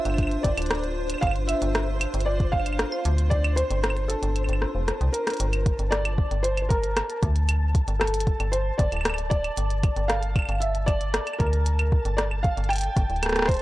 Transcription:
Already playing: D4 F4 C5 E5
0.05 G1, closed hi-hat, claves
0.10 claves
0.14 claves
0.18 kick, closed hi-hat, claves
0.23 claves
0.27 claves
0.31 closed hi-hat
0.43 G1 D5, kick, closed hi-hat
0.57 D1, closed hi-hat, claves
0.62 closed hi-hat
0.66 closed hi-hat
0.71 cross-stick, closed hi-hat
0.75 closed hi-hat
0.79 closed hi-hat
0.84 closed hi-hat
1.10 closed hi-hat, claves
1.14 claves
1.18 F5, claves
1.23 G1, kick, closed hi-hat, claves
1.27 claves
1.31 claves
1.36 closed hi-hat
1.47 E5, closed hi-hat, claves
1.62 G1, closed hi-hat
1.75 cross-stick, closed hi-hat
2.01 closed hi-hat, claves
2.14 G1, closed hi-hat
2.20 closed hi-hat
2.26 D5
2.40 kick, closed hi-hat
2.52 F5, kick, claves
2.60 claves
2.66 closed hi-hat, claves
2.73 claves
2.79 cross-stick, closed hi-hat
2.92 claves
3.05 D2, closed hi-hat
3.18 closed hi-hat
3.30 D5, kick, closed hi-hat
3.44 closed hi-hat, claves
3.56 C5, closed hi-hat
3.71 G1, closed hi-hat
3.84 cross-stick, closed hi-hat
3.90 claves
3.97 closed hi-hat
4.08 A4, closed hi-hat
4.23 G1, closed hi-hat
4.36 closed hi-hat, claves
4.44 claves
4.49 G1, closed hi-hat
4.53 claves
4.62 cross-stick
4.75 F1
4.88 cross-stick, closed hi-hat
5.01 C2, closed hi-hat
5.13 A#4, closed hi-hat
5.27 cross-stick, closed hi-hat
5.30 closed hi-hat
5.34 closed hi-hat
5.37 G1 A5, closed hi-hat
5.40 closed hi-hat
5.53 closed hi-hat, claves
5.66 kick, closed hi-hat
5.79 G1, closed hi-hat
5.91 D5, cross-stick, closed hi-hat
6.05 closed hi-hat, claves
6.18 kick
6.31 G1, closed hi-hat
6.43 C5, closed hi-hat
6.57 closed hi-hat, claves
6.62 C5
6.69 A#4, kick, closed hi-hat
6.84 closed hi-hat
6.97 cross-stick, closed hi-hat, claves
7.10 closed hi-hat
7.23 D2, kick, closed hi-hat
7.36 closed hi-hat
7.49 closed hi-hat, claves
7.75 kick, closed hi-hat
7.88 G1, closed hi-hat
8.00 A4, cross-stick, closed hi-hat, claves
8.07 closed hi-hat
8.14 closed hi-hat
8.20 closed hi-hat
8.27 kick, closed hi-hat
8.40 G1, closed hi-hat, claves
8.52 C5, closed hi-hat
8.78 G1 D5, kick, closed hi-hat
8.92 D1, closed hi-hat, claves
8.97 claves
9.01 claves
9.05 cross-stick, closed hi-hat, claves
9.10 claves
9.14 claves
9.18 closed hi-hat
9.30 D5, kick, closed hi-hat
9.44 closed hi-hat, claves
9.57 G1, closed hi-hat
9.70 closed hi-hat
9.83 kick, closed hi-hat, claves
9.97 G1, closed hi-hat
10.08 F5, cross-stick, closed hi-hat
10.23 closed hi-hat
10.36 kick, closed hi-hat, claves
10.39 claves
10.42 claves
10.45 closed hi-hat, claves
10.49 G1, claves
10.52 claves
10.55 claves
10.59 E5, closed hi-hat, claves
10.75 closed hi-hat
10.86 D5, kick, closed hi-hat, claves
11.01 closed hi-hat
11.14 cross-stick, closed hi-hat
11.27 closed hi-hat, claves
11.34 claves
11.39 D2 A#4, kick, closed hi-hat, claves
11.47 claves
11.53 closed hi-hat
11.66 closed hi-hat
11.79 closed hi-hat, claves
11.92 kick
12.05 G1, closed hi-hat
12.17 D5, cross-stick, closed hi-hat
12.31 claves
12.43 F5, kick, closed hi-hat
12.57 G1, closed hi-hat
12.64 closed hi-hat
12.69 G5, closed hi-hat, claves
12.73 closed hi-hat
12.76 closed hi-hat
12.78 closed hi-hat
12.81 closed hi-hat
12.84 closed hi-hat
12.97 G1, kick, closed hi-hat
13.10 D1, closed hi-hat
13.16 closed hi-hat
13.23 cross-stick, closed hi-hat, claves
13.26 cross-stick
13.29 cross-stick, closed hi-hat
13.32 cross-stick
13.36 cross-stick, closed hi-hat
13.39 cross-stick
13.42 cross-stick
13.45 C5, kick, cross-stick, closed hi-hat
13.51 closed hi-hat
13.54 closed hi-hat
13.57 closed hi-hat

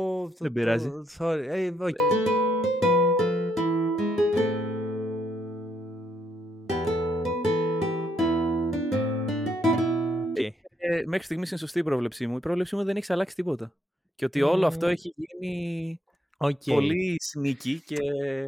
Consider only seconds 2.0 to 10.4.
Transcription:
Already playing: D3 B4
2.11 A3 A4
2.26 B4
2.64 C5
2.82 F3 B4
3.19 F3 A4
3.57 E3 E4
3.98 G#3
4.18 G#4
4.33 A2 A3 C4
4.37 A4
6.69 E2 B3 G4
6.87 A4
7.25 B4
7.45 E3 A4
7.82 G4
8.19 E2 B3 E4
8.73 D4
8.92 A2 C4
9.28 D4
9.46 F#4
9.64 B2 E4
9.73 D4
9.78 E4

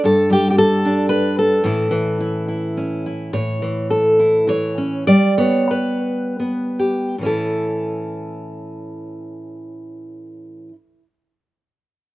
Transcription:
0.04 G2 A4
0.30 G3 G4
0.50 G4
0.58 A4
0.85 D4
1.09 B4
1.39 A4
1.64 A2 E3 C#4 E4
1.91 E3
2.21 E4
2.48 E4
2.77 C#4
3.06 E4
3.33 A2 C#5
3.62 E3
3.90 A4
4.19 E4
4.47 E3 C#5
4.78 C#4
5.07 G3 D5
5.38 B3 C#5
5.71 B4
6.40 B3
6.79 G4
7.18 A2 E3
7.23 C#4 E4 A4

